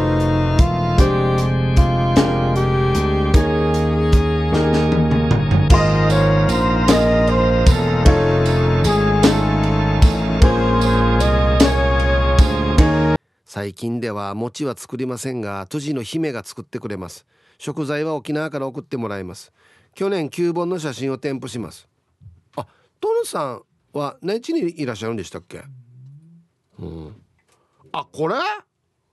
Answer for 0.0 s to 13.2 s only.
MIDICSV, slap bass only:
0, 0, Header, 1, 2, 480
1, 0, Start_track
1, 0, Key_signature, -4, "major"
1, 0, Tempo, 786370
1, 605, Time_signature, 6, 3, 24, 8
1, 8033, End_track
2, 0, Start_track
2, 0, Title_t, "Slap bass"
2, 0, Program_c, 0, 36
2, 0, Note_on_c, 0, 29, 69
2, 337, Note_off_c, 0, 29, 0
2, 358, Note_on_c, 0, 28, 81
2, 582, Note_off_c, 0, 28, 0
2, 599, Note_on_c, 0, 29, 84
2, 1297, Note_off_c, 0, 29, 0
2, 1323, Note_on_c, 0, 29, 86
2, 1779, Note_off_c, 0, 29, 0
2, 1801, Note_on_c, 0, 38, 87
2, 2023, Note_off_c, 0, 38, 0
2, 2040, Note_on_c, 0, 39, 78
2, 2737, Note_off_c, 0, 39, 0
2, 2759, Note_on_c, 0, 39, 75
2, 3216, Note_off_c, 0, 39, 0
2, 3237, Note_on_c, 0, 31, 80
2, 3460, Note_off_c, 0, 31, 0
2, 3483, Note_on_c, 0, 32, 85
2, 3938, Note_off_c, 0, 32, 0
2, 3958, Note_on_c, 0, 34, 87
2, 4655, Note_off_c, 0, 34, 0
2, 4680, Note_on_c, 0, 28, 88
2, 4901, Note_off_c, 0, 28, 0
2, 4921, Note_on_c, 0, 29, 93
2, 5376, Note_off_c, 0, 29, 0
2, 5402, Note_on_c, 0, 32, 80
2, 6097, Note_off_c, 0, 32, 0
2, 6117, Note_on_c, 0, 33, 95
2, 6339, Note_off_c, 0, 33, 0
2, 6359, Note_on_c, 0, 34, 104
2, 6838, Note_off_c, 0, 34, 0
2, 6838, Note_on_c, 0, 36, 81
2, 7536, Note_off_c, 0, 36, 0
2, 7560, Note_on_c, 0, 38, 105
2, 7782, Note_off_c, 0, 38, 0
2, 7803, Note_on_c, 0, 39, 92
2, 8033, Note_off_c, 0, 39, 0
2, 8033, End_track
0, 0, End_of_file